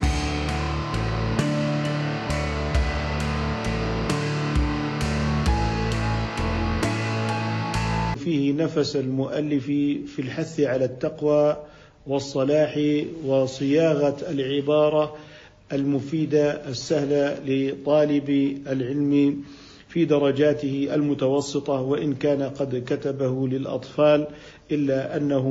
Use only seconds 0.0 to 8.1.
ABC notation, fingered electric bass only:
X:1
M:6/8
L:1/8
Q:3/8=44
K:Dlyd
V:1 name="Fingered electric bass" clef=bass
D,,2 A,,, D,2 D,, | D,,2 A,,, D,2 D,, | A,,,2 E,,, A,,2 A,,, |]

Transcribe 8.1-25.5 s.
فيه نفس المؤلف في الحث على التقوى والصلاح وصياغة العبارة المفيدة السهلة لطالب العلم في درجاته المتوسطة وإن كان قد كتبه للأطفال إلا أنه